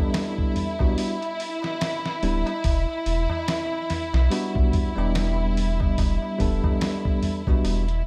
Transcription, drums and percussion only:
0.13 snare, open hi-hat, tabla na
0.38 kick, tabla na
0.56 open hi-hat, tabla ge
0.79 kick, tabla na
0.98 open hi-hat, tabla na
1.21 closed hi-hat, tabla na
1.40 open hi-hat
1.62 snare, tabla na
1.81 snare, open hi-hat, tabla na
2.05 snare, tabla na
2.23 open hi-hat
2.46 closed hi-hat, tabla na
2.64 kick, open hi-hat, tabla na
2.88 tabla na
3.06 open hi-hat
3.30 tabla na, tabla ge
3.48 snare, open hi-hat, tabla na
3.73 tabla na
3.90 snare, open hi-hat, tabla ge
4.13 snare, tabla na
4.31 open hi-hat, tabla na
4.55 kick, tabla na
4.73 kick, open hi-hat, tabla ge
4.98 tabla na
5.15 snare, open hi-hat, tabla na
5.39 tabla na
5.57 open hi-hat
5.80 kick, tabla na
5.98 kick, open hi-hat, tabla na
6.22 tabla na
6.40 kick, open hi-hat
6.64 kick, tabla na, tabla ge
6.81 snare, open hi-hat, tabla na
7.05 kick, tabla na
7.22 open hi-hat, tabla ge
7.47 kick, tabla na
7.64 open hi-hat, tabla na
7.88 closed hi-hat, tabla na

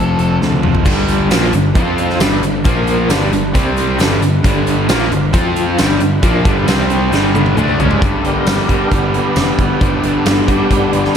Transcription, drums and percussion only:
0.19 closed hi-hat
0.42 snare
0.52 high tom
0.63 mid tom
0.75 floor tom
0.85 kick, crash, shaker
1.08 closed hi-hat, shaker
1.31 snare, closed hi-hat, tambourine, shaker
1.53 closed hi-hat, shaker
1.75 kick, closed hi-hat, shaker
1.98 closed hi-hat, shaker
2.10 snare
2.20 snare, closed hi-hat, tambourine, shaker
2.43 closed hi-hat, shaker
2.65 kick, closed hi-hat, shaker
2.87 closed hi-hat, shaker
3.10 snare, closed hi-hat, tambourine, shaker
3.32 closed hi-hat, shaker
3.55 kick, closed hi-hat, shaker
3.77 closed hi-hat, shaker
3.99 snare, closed hi-hat, tambourine, shaker
4.22 closed hi-hat, shaker
4.44 kick, closed hi-hat, shaker
4.67 closed hi-hat, shaker
4.89 snare, closed hi-hat, tambourine, shaker
5.12 closed hi-hat, shaker
5.34 kick, closed hi-hat, shaker
5.56 closed hi-hat, shaker
5.78 snare, closed hi-hat, tambourine, shaker
6.00 closed hi-hat, shaker
6.22 kick, closed hi-hat, shaker
6.45 kick, closed hi-hat, shaker
6.68 snare, closed hi-hat, tambourine, shaker
6.90 closed hi-hat, shaker
7.13 snare, shaker
7.35 high tom, shaker
7.46 high tom
7.57 mid tom, shaker
7.80 floor tom, shaker
7.91 floor tom
8.02 kick, closed hi-hat
8.24 closed hi-hat
8.47 snare, closed hi-hat, tambourine
8.69 kick, closed hi-hat
8.91 kick, closed hi-hat
9.14 closed hi-hat
9.36 snare, closed hi-hat, tambourine
9.58 kick, closed hi-hat
9.81 kick, closed hi-hat
10.03 closed hi-hat
10.26 snare, closed hi-hat, tambourine
10.48 kick, closed hi-hat
10.70 kick, closed hi-hat
10.93 closed hi-hat
11.05 snare

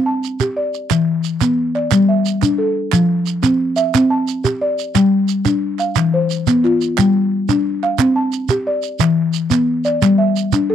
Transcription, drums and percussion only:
0.24 shekere
0.40 clap, shekere
0.74 shekere
0.91 clap, shekere
1.24 shekere
1.41 clap, shekere
1.76 clap
1.91 clap, shekere
2.26 shekere
2.42 clap, shekere
2.92 clap, shekere
3.26 shekere
3.43 clap, shekere
3.77 clap, shekere
3.94 clap, shekere
4.28 shekere
4.45 clap, shekere
4.79 shekere
4.95 clap, shekere
5.28 shekere
5.45 clap, shekere
5.79 clap, shekere
5.96 clap, shekere
6.30 shekere
6.47 clap, shekere
6.65 clap
6.81 shekere
6.98 clap, shekere
7.49 clap, shekere
7.84 clap
7.98 clap, shekere
8.33 shekere
8.49 clap, shekere
8.83 shekere
9.00 clap, shekere
9.33 shekere
9.51 clap, shekere
9.85 clap, shekere
10.02 clap, shekere
10.36 shekere
10.52 clap, shekere

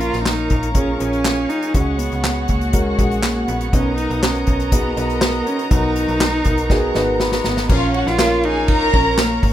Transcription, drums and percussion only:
0.01 closed hi-hat
0.13 snare, closed hi-hat
0.26 snare, clap
0.50 kick, closed hi-hat
0.63 closed hi-hat
0.75 kick, closed hi-hat
1.00 closed hi-hat
1.13 closed hi-hat
1.25 snare, clap
1.50 closed hi-hat
1.62 closed hi-hat
1.74 kick, closed hi-hat
1.99 closed hi-hat
2.12 closed hi-hat
2.24 snare, clap
2.48 kick, closed hi-hat
2.61 closed hi-hat
2.73 kick, closed hi-hat
2.99 kick, closed hi-hat
3.11 closed hi-hat
3.23 snare, clap
3.48 closed hi-hat
3.61 closed hi-hat
3.73 kick, closed hi-hat
3.98 closed hi-hat
4.11 closed hi-hat
4.23 snare, clap
4.35 closed hi-hat
4.47 kick, closed hi-hat
4.60 closed hi-hat
4.72 kick, closed hi-hat
4.97 closed hi-hat
5.10 closed hi-hat
5.21 snare, clap
5.34 closed hi-hat
5.47 closed hi-hat
5.59 closed hi-hat
5.71 kick, closed hi-hat
5.96 closed hi-hat
6.08 closed hi-hat
6.20 snare, clap
6.44 kick, closed hi-hat
6.58 closed hi-hat
6.70 kick, snare
6.95 snare
7.20 snare
7.32 snare
7.44 snare
7.57 snare
7.69 kick, crash
7.94 ride
8.07 snare
8.19 snare, clap, ride
8.43 ride
8.68 kick, ride
8.94 kick, ride
9.18 snare, clap, ride
9.43 kick, open hi-hat, ride

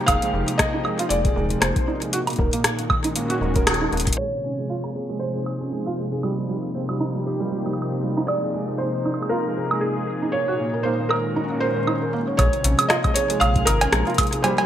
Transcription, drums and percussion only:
0.08 kick, closed hi-hat, high woodblock
0.22 closed hi-hat
0.48 closed hi-hat
0.59 kick, cross-stick, closed hi-hat
0.85 high woodblock
0.99 closed hi-hat
1.10 closed hi-hat
1.25 kick, closed hi-hat
1.50 closed hi-hat
1.62 cross-stick, closed hi-hat
1.76 kick, closed hi-hat
2.02 closed hi-hat
2.13 closed hi-hat
2.27 closed hi-hat, high woodblock
2.30 closed hi-hat
2.33 closed hi-hat
2.36 kick, closed hi-hat
2.53 closed hi-hat
2.64 cross-stick, closed hi-hat
2.79 closed hi-hat
2.90 kick, high woodblock
3.04 closed hi-hat
3.16 closed hi-hat
3.30 closed hi-hat
3.56 kick, closed hi-hat
3.67 cross-stick, closed hi-hat, high woodblock
3.74 closed hi-hat
3.93 closed hi-hat
3.97 closed hi-hat
4.00 closed hi-hat
4.07 kick, closed hi-hat
4.13 closed hi-hat
4.84 high woodblock
5.46 high woodblock
6.23 high woodblock
6.89 high woodblock
7.66 high woodblock
7.73 high woodblock
7.82 high woodblock
8.28 high woodblock
9.05 high woodblock
9.14 high woodblock
9.23 high woodblock
9.71 high woodblock
11.11 high woodblock
11.87 high woodblock
12.39 kick, closed hi-hat, high woodblock
12.53 closed hi-hat
12.64 closed hi-hat
12.79 closed hi-hat, high woodblock
12.90 cross-stick, closed hi-hat
13.04 kick, closed hi-hat, high woodblock
13.16 closed hi-hat
13.30 closed hi-hat
13.41 closed hi-hat, high woodblock
13.56 kick, closed hi-hat
13.67 closed hi-hat, high woodblock
13.81 closed hi-hat, cowbell
13.93 cross-stick, closed hi-hat
14.07 closed hi-hat
14.10 closed hi-hat
14.14 kick, closed hi-hat
14.18 closed hi-hat, high woodblock
14.27 closed hi-hat
14.33 closed hi-hat
14.44 closed hi-hat, cowbell
14.58 closed hi-hat, cowbell

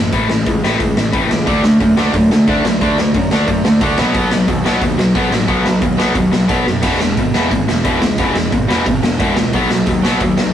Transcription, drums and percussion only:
0.13 kick, open hi-hat
0.30 snare
0.46 kick, open hi-hat
0.65 snare
0.80 kick, open hi-hat
0.97 snare
1.13 kick, open hi-hat
1.31 snare
1.47 kick, open hi-hat
1.64 snare
1.80 kick, open hi-hat
1.97 snare
2.13 kick, open hi-hat
2.31 snare
2.47 kick, open hi-hat
2.65 snare
2.81 kick, open hi-hat
2.98 snare
3.14 kick, open hi-hat
3.31 snare
3.47 kick, open hi-hat
3.65 snare
3.81 kick, open hi-hat
3.98 snare
4.14 kick, open hi-hat
4.31 snare
4.48 kick, open hi-hat
4.66 snare
4.82 kick, open hi-hat
4.99 snare
5.15 kick, open hi-hat
5.32 snare
5.48 kick, open hi-hat
5.66 snare
5.82 kick, open hi-hat
6.00 snare
6.15 kick, open hi-hat
6.33 snare
6.49 kick, open hi-hat
6.67 snare
6.83 kick, open hi-hat, crash
7.00 snare
7.17 kick, open hi-hat
7.34 snare
7.51 kick, open hi-hat
7.69 snare
7.84 kick, open hi-hat
8.02 snare
8.18 kick, open hi-hat
8.36 snare
8.52 kick, open hi-hat
8.71 snare
8.86 kick, open hi-hat
9.03 snare
9.20 kick, open hi-hat
9.37 snare
9.53 kick, open hi-hat
9.70 snare
9.86 kick, open hi-hat
10.05 snare
10.20 kick, open hi-hat
10.38 snare

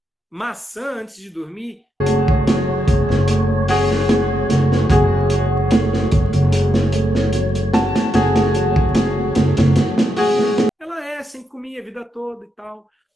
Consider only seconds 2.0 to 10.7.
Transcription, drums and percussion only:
2.06 closed hi-hat
2.28 kick
2.47 snare, closed hi-hat
2.88 kick, closed hi-hat
3.10 snare
3.28 closed hi-hat
3.68 open hi-hat
3.91 snare
4.09 snare, closed hi-hat
4.50 snare, closed hi-hat
4.72 snare
4.90 kick, closed hi-hat
5.30 closed hi-hat
5.71 snare, closed hi-hat
5.93 snare
6.12 kick, closed hi-hat
6.33 closed hi-hat
6.53 closed hi-hat
6.74 snare
6.92 closed hi-hat
7.15 snare
7.33 closed hi-hat
7.55 closed hi-hat
7.74 snare, closed hi-hat
7.96 snare, closed hi-hat
8.14 snare, closed hi-hat
8.36 snare, closed hi-hat
8.55 closed hi-hat
8.76 kick
8.95 snare, closed hi-hat
9.35 snare, closed hi-hat
9.57 snare, closed hi-hat
9.76 snare, closed hi-hat
9.98 snare, closed hi-hat
10.17 open hi-hat
10.39 snare
10.58 snare, closed hi-hat

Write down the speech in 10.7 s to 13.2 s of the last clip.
Ela é, sempre comia a vida toda e tal.